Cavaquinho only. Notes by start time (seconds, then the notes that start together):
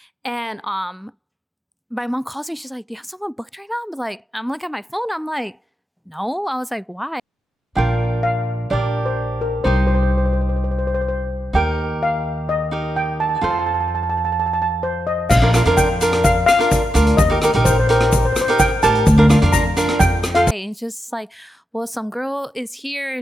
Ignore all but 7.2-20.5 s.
7.75 D4 F4 A#4
8.70 D4 G4 A#4
9.64 D#4 G4 C5
11.53 D#4 G4 A#4
12.71 D#4 G4 A#4
13.41 F4 A4 C5
15.42 D4 F4 A#4
15.54 D4 F4 A#4
15.66 D4 F4 A#4
16.01 D4 F4 A#4
16.59 D4 F4 A#4
16.94 D4 F4 A#4
17.30 D#4 G4 A#4
17.43 D#4 G4 A#4
17.54 D#4 G4 A#4
17.89 D#4 G4 A#4
18.48 D#4 G4 A#4
18.83 D#4 G4 A#4
19.18 D4 F4 A#4
19.29 D4 F4 A#4
19.42 D4 F4 A#4
19.76 D4 F4 A#4
20.35 F4 A4 C5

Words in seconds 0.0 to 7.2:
And um my mom calls me, she's like, Do you have someone booked right now? I'm like, I'm looking at my phone. I'm like, no. I was like, why?